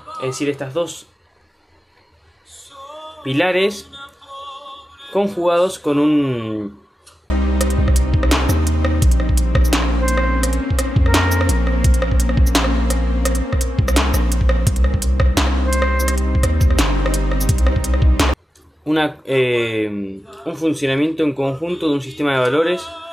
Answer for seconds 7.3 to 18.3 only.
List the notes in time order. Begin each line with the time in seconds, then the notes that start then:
Already playing: C2 C3 G3 C4 D#4
7.61 cross-stick, closed hi-hat
7.70 closed hi-hat
7.78 C2
7.88 kick, cross-stick
7.96 closed hi-hat
8.14 kick
8.23 cross-stick
8.31 snare, closed hi-hat
8.49 D#2, cross-stick, shaker
8.67 closed hi-hat
8.85 cross-stick
9.02 A#1 A#3 C#4, kick, closed hi-hat
9.11 closed hi-hat
9.20 cross-stick
9.29 kick
9.37 closed hi-hat
9.55 A#1, kick, cross-stick
9.65 shaker
9.73 snare, closed hi-hat
9.82 cross-stick
10.00 C5
10.08 closed hi-hat
10.17 cross-stick
10.43 cross-stick, closed hi-hat
10.53 closed hi-hat
10.70 kick
10.79 cross-stick, closed hi-hat
10.96 F2, kick
11.06 A#4, cross-stick
11.14 snare, closed hi-hat
11.32 shaker
11.41 cross-stick
11.49 A#1, closed hi-hat
11.67 cross-stick
11.84 A#1, kick, closed hi-hat
11.94 closed hi-hat
12.02 cross-stick
12.12 kick
12.20 closed hi-hat
12.29 cross-stick
12.37 A#1, kick
12.47 shaker
12.55 snare, closed hi-hat
12.64 cross-stick
12.90 cross-stick, closed hi-hat
13.25 cross-stick, closed hi-hat
13.35 closed hi-hat
13.53 kick, cross-stick
13.61 closed hi-hat
13.79 C2, kick
13.88 cross-stick, shaker
13.96 snare, closed hi-hat
14.14 A#1, cross-stick, shaker
14.32 closed hi-hat
14.41 kick
14.49 cross-stick
14.67 C2 C3 G3 C4 D#4, kick, closed hi-hat
14.76 closed hi-hat
14.84 cross-stick
14.94 kick
15.02 closed hi-hat
15.20 kick, cross-stick
15.37 C2, snare, closed hi-hat
15.47 cross-stick
15.65 C5
15.73 closed hi-hat
15.82 cross-stick
16.00 shaker
16.08 cross-stick, closed hi-hat
16.18 closed hi-hat
16.35 kick
16.43 D#2, cross-stick, closed hi-hat
16.61 kick, shaker
16.70 cross-stick
16.78 G1, snare, closed hi-hat, shaker
17.06 cross-stick
17.14 closed hi-hat
17.31 cross-stick
17.41 shaker
17.49 C2, kick, closed hi-hat
17.58 closed hi-hat
17.67 cross-stick
17.76 kick
17.84 closed hi-hat
17.94 cross-stick
18.02 kick
18.20 C2, snare, closed hi-hat
18.29 cross-stick